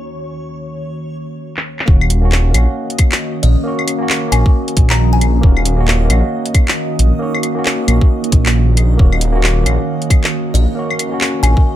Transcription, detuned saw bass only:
1.88 D#1
2.55 A#1
3.44 A#1
4.32 A#1
4.77 A#1
5.43 D#1
6.10 A#1
6.99 A#1
7.88 A#1
8.32 A#1
8.99 D#1
9.66 A#1
10.54 A#1
11.43 A#1

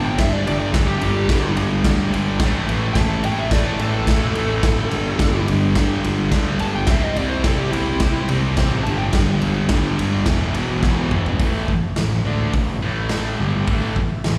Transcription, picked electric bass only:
Already playing: G1
0.19 G1
0.47 G1
0.74 G1
1.02 G1
1.29 G2
1.56 G1
1.84 D2
2.13 G1
2.39 A1
2.68 A1
2.95 A1
3.23 A1
3.51 A2
3.79 A1
4.07 E1
4.35 A1
4.63 G1
4.91 G1
5.19 G1
5.48 G1
5.76 G2
6.04 G1
6.31 D2
6.61 G1
6.87 C2
7.16 C2
7.44 C2
7.73 C2
8.00 C3
8.29 C2
8.57 A1
8.86 G1
9.13 G1
9.43 G1
9.69 G1
9.98 G1
10.26 E1
10.55 E1
10.82 B1
11.12 E1
11.39 A1
11.68 muted picked electric bass stroke
11.97 A1
12.25 D2
12.53 A1
12.82 A1
13.39 G1
13.68 A1
13.96 muted picked electric bass stroke
14.25 A1

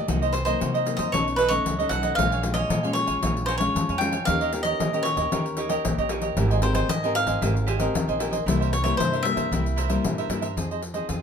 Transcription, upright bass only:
0.08 C2
0.61 C3
0.98 F#2
1.14 B1
1.66 C#2
1.90 B1
2.18 A#1
2.70 A#2
3.08 A#1
3.22 A#1
3.75 F2
3.89 F2
4.28 D#2
4.80 D#3
5.17 D#2
5.32 D#2
5.85 A#1
5.98 A#1
6.37 G#1
6.89 G#2
7.26 G#1
7.42 G#1
7.94 D#2
8.08 A#1
8.46 C2
8.99 C3
9.37 C2
9.52 C2
10.04 A#2
10.29 G2
10.57 F2
11.09 F2

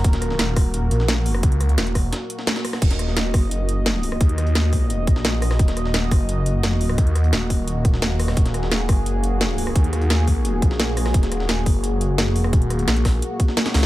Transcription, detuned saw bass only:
0.04 D#1
0.39 D#1
0.91 A#1
1.43 C#2
1.78 E1
2.82 D#1
3.17 D#1
3.34 F#1
4.21 D#2
5.07 A#1
5.59 D#1
5.94 D#1
6.11 F#1
6.98 D#2
7.33 D#1
8.37 D#1
8.72 D#1
8.89 F#1
9.76 D#2
10.62 A#1
11.14 D#1
11.49 D#1
11.66 F#1
12.26 F1
12.53 D#1
12.88 A#1
13.74 C#2

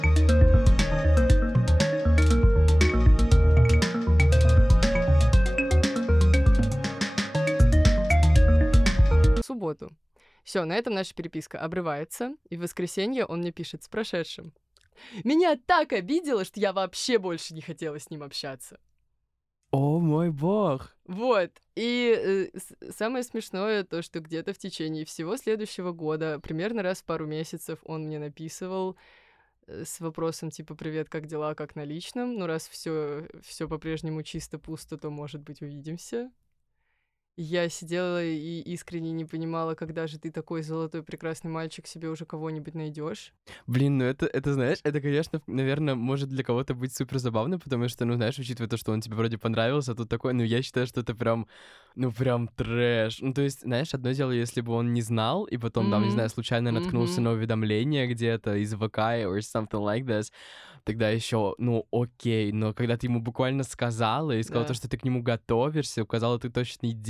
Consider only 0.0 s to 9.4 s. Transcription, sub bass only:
0.04 D#2
0.54 D#1
1.04 D#2
1.17 A#1
1.67 D#2
2.05 D#2
2.31 A#1
2.56 D#2
2.94 A#1
3.31 D#2
3.69 D#2
4.07 D#2
4.57 D#1
5.08 D#2
5.20 A#1
5.71 D#2
6.09 D#2
6.34 C#2
7.73 D#2
8.10 D#2
8.61 D#1
9.11 D#2
9.24 A#1

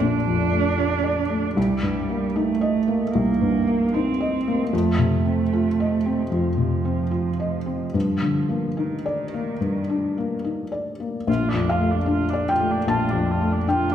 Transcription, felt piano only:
Already playing: F2 A3 F4 D5
0.00 A#1
0.27 F2
0.52 A3
0.78 F4
1.04 D5
1.30 A3
1.57 C2
1.83 G2
2.09 A#3
2.36 D#4
2.61 D#5
2.88 A#3
3.15 C2
3.41 G2
3.67 A#3
3.94 D#4
4.21 D#5
4.48 A#3
4.73 F2
4.99 C3
5.25 C4
5.53 F4
5.80 D#5
6.06 C4
6.31 F2
6.58 C3
6.85 C4
7.11 F4
7.40 D#5
7.66 C4
7.94 G2
8.22 D3
8.49 A#3
8.77 D#4
9.06 D5
9.34 A#3
9.60 G2
9.89 D4
10.18 A#3
10.44 D#4
10.72 D5
11.00 A#3
11.27 A#1
11.54 F2
11.69 F5
11.81 A3
12.06 D4
12.33 D5
12.49 G5
12.60 A3
12.87 A#1 A5
13.13 F2
13.41 A3
13.67 D4 G5

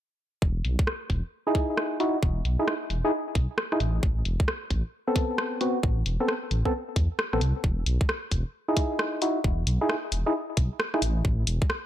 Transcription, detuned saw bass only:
0.42 E1
0.65 B1
1.10 E1
2.23 E1
2.45 B1
2.90 E1
3.35 B1
3.80 A1
4.03 A1
4.25 E1
4.71 A1
5.83 A1
6.06 E1
6.51 A1
6.96 E2
7.33 A1
7.41 C2
7.64 E1
7.86 B1
8.32 E1
9.44 E1
9.67 B1
10.12 E1
10.57 B1
11.02 A1
11.25 A1
11.47 E1

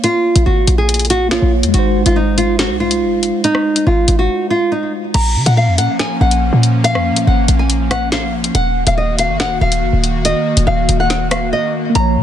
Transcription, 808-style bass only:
0.36 A#1
0.46 G#1
0.67 A#1
1.42 A#1
1.63 F2
1.74 G#1
2.06 G#1
2.70 C2
3.02 G#1
3.87 G#1
4.08 G#1
5.14 A#1
5.36 C#3
5.46 A#2
5.67 F2
5.78 A#2
6.21 A#1
6.53 A#2
6.95 F2
7.11 A#2
7.27 G#1
7.48 A#1
8.55 D#1
8.87 D#1
9.29 F#1
9.45 D#1
9.61 D#1
9.82 F#1
9.93 D#1
10.57 D#1
10.67 D#1
10.89 D#1
11.95 A#1
12.16 C#3

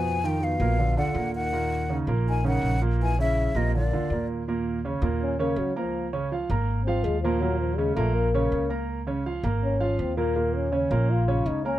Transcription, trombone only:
Already playing: F3
0.25 D#3
0.43 B2
0.98 D3
1.36 D#3
2.27 D#3
2.46 D#3
3.00 E3
3.20 C#3
3.57 C3
3.76 A#2
5.22 C#4
5.40 A#3
5.58 F#3
5.76 F3
6.85 C4
7.04 G#3
7.21 F3
7.40 F#3
7.59 F3
7.77 G#3
7.95 A3
8.14 A#3
9.63 C#4
10.00 C4
10.17 A#3
10.55 C#4
11.10 F4
11.48 D#4
11.65 C#4

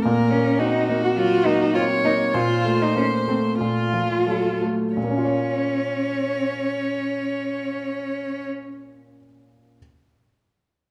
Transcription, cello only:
0.04 A#3
0.31 C#4
0.59 D#4
1.03 F#4
1.18 F4
1.46 D#4
1.75 F4
2.04 D#4
2.34 F4
2.82 D#4
2.97 C#4
3.28 C4
3.60 F4
4.95 C#4

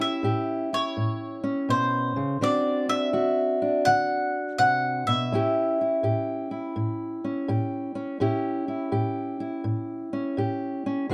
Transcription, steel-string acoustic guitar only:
Already playing: A2 C#4 G4
0.00 E4
0.23 A2 G4
0.73 E4
0.97 A2
1.44 C#4
1.69 B2
2.16 C#3
2.41 D3 C4 D4 F#4
2.89 D4
3.13 D3 F#4
3.62 D4
3.87 D3
4.59 C3
5.08 B2
5.32 A2 C#4 E4 G4
5.81 E4
6.03 A2 G4
6.51 E4
6.76 A2
7.24 C#4
7.48 A2 G4
7.95 C#4
8.20 A2 C#4 E4 G4
8.68 E4
8.92 A2 G4
9.40 E4
9.64 A2
10.13 C#4
10.37 A2 G4
10.86 C#4
11.09 D3 C4

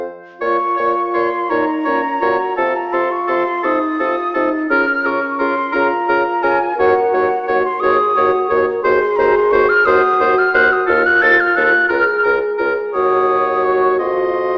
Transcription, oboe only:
0.41 C#5
0.76 C#5
1.14 C#5
1.50 C#5
1.85 C#5
2.22 C#5
2.57 A4
2.93 A4
3.28 A4
3.63 A4
4.00 A4
4.34 A4
4.71 A#4
5.05 A#4
5.39 A#4
5.72 A#4
6.09 A#4
6.43 A#4
6.79 C#5
7.14 C#5
7.48 C#5
7.82 C#5
8.16 C#5
8.50 C#5
8.84 C5
9.19 C5
9.53 C5
9.87 C5
10.20 C5
10.54 C5
10.87 A4
11.21 A4
11.56 A4
11.89 A#4
12.24 A#4
12.58 A#4
12.93 C#5
13.99 D#5

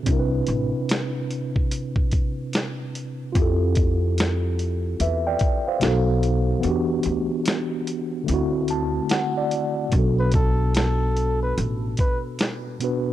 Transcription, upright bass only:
0.07 C2
0.48 A1
3.36 F2
5.00 E2
5.82 B1
6.64 E2
7.06 D2
8.29 D2
9.93 B1
11.58 A1

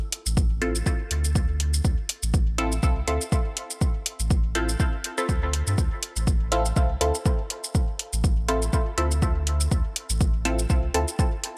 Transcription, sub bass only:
0.26 A1
1.11 D2
1.85 D2
2.23 A1
2.83 C2
3.08 D2
4.20 A1
5.29 D2
5.67 G2
5.78 D2
6.16 A1
6.76 C2
7.01 D2
8.13 A1
8.98 D2
9.71 D2
10.10 A1
10.70 C2
10.94 D2

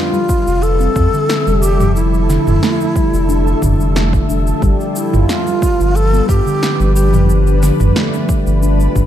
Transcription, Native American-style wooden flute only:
Already playing: F4
0.62 A4
1.62 G4
1.96 E4
4.97 E4
5.30 F4
5.96 A4
6.29 G4
6.95 G4

